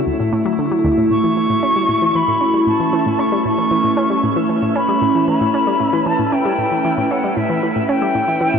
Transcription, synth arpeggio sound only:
0.06 0.10 D2 medium
0.20 0.29 A2 medium
0.33 0.36 A2 loud
0.45 0.52 F#3 loud
0.59 0.65 D3 medium
0.71 0.78 F#3 medium
0.84 0.88 D2 loud
0.98 1.04 A2 medium
1.11 1.15 A2 medium
1.24 1.34 E3 medium
1.37 1.43 E3 medium
1.50 1.54 A2 medium
1.63 1.69 C#4 medium
1.76 1.82 G3 medium
1.89 1.93 A2 medium
2.02 2.12 E3 medium
2.15 2.22 E3 medium
2.28 2.32 A2 medium
2.41 2.47 C#4 medium
2.54 2.61 G3 medium
2.67 2.71 A2 medium
2.80 2.90 E3 medium
2.93 3.00 E3 medium
3.06 3.10 A2 medium
3.19 3.26 C#4 medium
3.32 3.39 G3 medium
3.45 3.49 A2 medium
3.58 3.68 E3 medium
3.71 3.78 E3 medium
3.84 3.88 A2 medium
3.97 4.04 C#4 medium
4.10 4.17 G3 medium
4.23 4.28 A2 medium
4.36 4.46 E3 medium
4.49 4.56 E3 medium
4.62 4.67 A2 medium
4.76 4.82 C#4 medium
4.89 4.95 G3 medium
5.02 5.06 A2 medium
5.15 5.25 E3 medium
5.28 5.34 E3 medium
5.41 5.45 A2 medium
5.54 5.61 C#4 medium
5.67 5.74 G3 medium
5.80 5.84 A2 medium
5.93 6.03 E3 medium
6.06 6.13 E3 medium
6.19 6.23 A2 medium
6.32 6.39 C#4 medium
6.45 6.52 G3 medium
6.59 6.62 A2 medium
6.71 6.81 E3 medium
6.85 6.91 E3 medium
6.98 7.02 A2 medium
7.11 7.17 C#4 medium
7.24 7.30 G3 medium
7.37 7.41 A2 medium
7.50 7.60 E3 medium
7.63 7.69 E3 medium
7.76 7.80 A2 medium
7.89 7.95 C#4 medium
8.02 8.08 G3 medium
8.15 8.19 A2 medium
8.28 8.38 E3 medium
8.41 8.47 E3 medium
8.54 8.58 A2 medium

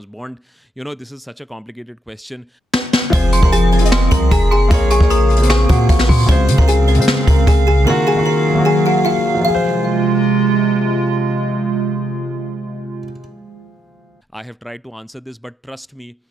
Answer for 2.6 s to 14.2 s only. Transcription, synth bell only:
3.33 3.52 C6 loud
3.52 3.90 G#5 medium
3.92 4.29 C6 medium
4.31 4.50 A#5 medium
4.51 4.70 C6 medium
4.91 5.09 C#6 medium
5.10 5.47 D#6 medium
5.50 6.05 C#6 medium
6.09 6.28 C6 medium

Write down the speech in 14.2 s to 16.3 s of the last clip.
I have tried to answer this, but trust me,